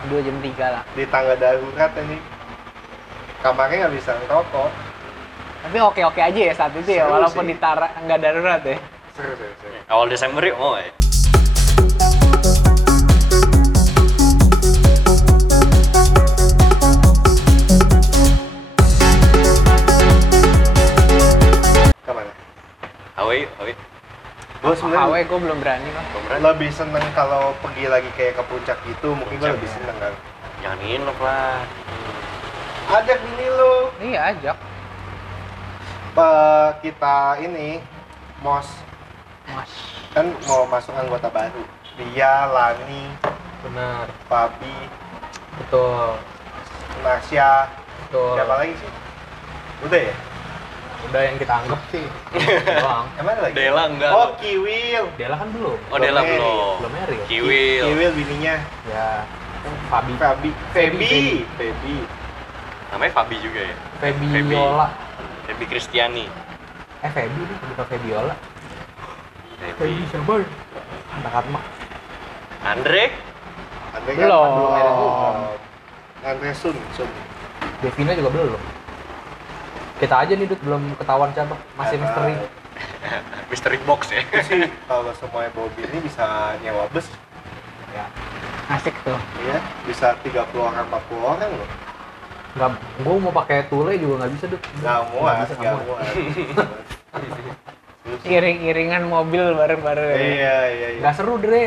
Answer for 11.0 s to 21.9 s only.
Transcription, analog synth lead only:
11.78 11.85 F#3 medium
12.00 12.07 F#4 medium
12.22 12.32 C#4 medium
12.44 12.50 F#3 medium
12.65 12.72 F#4 medium
12.87 12.98 C#4 medium
13.09 13.16 F#3 medium
13.31 13.38 F#4 medium
13.53 13.63 C#4 medium
13.75 13.82 F#3 medium
13.97 14.04 F#4 medium
14.19 14.29 C#4 medium
14.41 14.47 F#3 medium
14.62 14.69 F#4 medium
14.84 14.95 C#4 medium
15.06 15.13 F#3 medium
15.28 15.35 F#4 medium
15.50 15.60 C#4 medium
15.72 15.79 F#3 medium
15.94 16.01 F#4 medium
16.16 16.26 C#4 medium
16.38 16.44 F#3 medium
16.60 16.66 F#4 medium
16.81 16.92 C#4 medium
17.03 17.10 F#3 medium
17.25 17.32 F#4 medium
17.47 17.57 C#4 medium
17.69 17.76 F#3 medium
17.91 17.98 F#4 medium
18.13 18.23 C#4 medium
18.79 18.85 F#3 medium
19.00 19.07 F#4 medium
19.22 19.33 C#4 medium
19.44 19.51 F#3 medium
19.66 19.73 F#4 medium
19.88 19.98 C#4 medium
20.10 20.17 F#3 medium
20.32 20.39 F#4 medium
20.54 20.64 C#4 medium
20.76 20.82 F#3 medium
20.97 21.04 F#4 medium
21.19 21.30 C#4 medium
21.41 21.48 F#3 medium
21.63 21.70 F#4 medium
21.85 21.92 C#4 medium

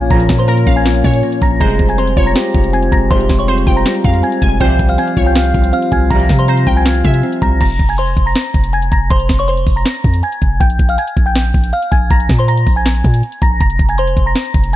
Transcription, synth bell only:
0.11 0.37 A#5 loud
0.11 0.37 A#6 medium
0.39 0.48 C5 medium
0.39 0.48 C6 medium
0.48 0.74 A#5 medium
0.48 0.75 A#6 medium
0.76 1.38 G#5 medium
0.76 1.38 G#6 medium
1.42 1.59 A#5 medium
1.42 1.60 A#6 medium
1.61 1.87 A#5 loud
1.61 1.87 A#6 medium
1.89 1.98 G#5 medium
1.89 1.98 G#6 medium
1.98 2.25 C5 medium
1.98 2.25 C6 medium
2.26 2.70 A#5 medium
2.26 2.71 A#6 medium
2.73 2.91 G#5 medium
2.73 2.91 G#6 medium
2.92 3.10 A#5 medium
2.92 3.10 A#6 medium
3.11 3.37 C5 medium
3.11 3.37 C6 loud
3.39 3.48 C#5 medium
3.39 3.48 C#6 medium
3.48 3.75 C5 medium
3.48 3.75 C6 medium
3.76 4.20 A#5 medium
3.76 4.21 A#6 medium
4.23 4.58 G#5 medium
4.23 4.59 G#6 medium
4.61 4.87 G5 loud
4.61 4.87 G6 medium
4.89 4.98 F5 medium
4.89 4.98 F6 medium
4.98 5.25 G#5 medium
4.98 5.25 G#6 medium
5.26 5.70 G5 medium
5.26 5.71 G6 medium
5.73 5.91 F5 medium
5.73 5.91 F6 medium
5.92 6.10 G#5 medium
5.92 6.10 G#6 medium
6.10 6.37 A#5 loud
6.10 6.37 A#6 medium
6.39 6.48 C5 medium
6.39 6.48 C6 medium
6.48 6.75 A#5 medium
6.48 6.75 A#6 medium
6.76 7.38 G#5 medium
6.76 7.38 G#6 medium
7.42 7.60 A#5 medium
7.42 7.60 A#6 medium
7.61 7.87 A#5 medium
7.61 7.88 A#6 medium
7.89 7.98 G#5 medium
7.89 7.98 G#6 medium
7.98 8.25 C5 medium
7.98 8.25 C6 medium
8.26 8.70 A#5 medium
8.26 8.71 A#6 medium
8.73 8.91 G#5 medium
8.73 8.91 G#6 medium
8.92 9.10 A#5 medium
8.92 9.10 A#6 medium
9.10 9.37 C5 medium
9.10 9.37 C6 loud
9.39 9.48 C#5 medium
9.39 9.48 C#6 medium
9.48 9.75 C5 medium
9.48 9.74 C6 medium
9.76 10.20 A#5 medium
9.76 10.21 A#6 medium
10.23 10.58 G#5 medium
10.23 10.59 G#6 medium
10.60 10.87 G5 loud
10.60 10.87 G6 medium
10.89 10.98 F5 medium
10.89 10.98 F6 medium
10.98 11.24 G#5 medium
10.98 11.25 G#6 medium
11.26 11.70 G5 medium
11.26 11.70 G6 medium
11.73 11.91 F5 medium
11.73 11.91 F6 medium
11.91 12.09 G#5 medium
11.91 12.10 G#6 medium
12.11 12.37 A#5 loud
12.11 12.37 A#6 medium
12.39 12.48 C5 medium
12.39 12.48 C6 medium
12.48 12.75 A#5 medium
12.48 12.75 A#6 medium
12.76 13.38 G#5 medium
12.76 13.38 G#6 medium
13.42 13.59 A#5 medium
13.42 13.60 A#6 medium
13.61 13.87 A#5 medium
13.61 13.87 A#6 medium
13.89 13.98 G#5 medium
13.89 13.98 G#6 medium
13.98 14.25 C5 medium
13.98 14.25 C6 medium
14.26 14.70 A#5 medium
14.26 14.71 A#6 medium

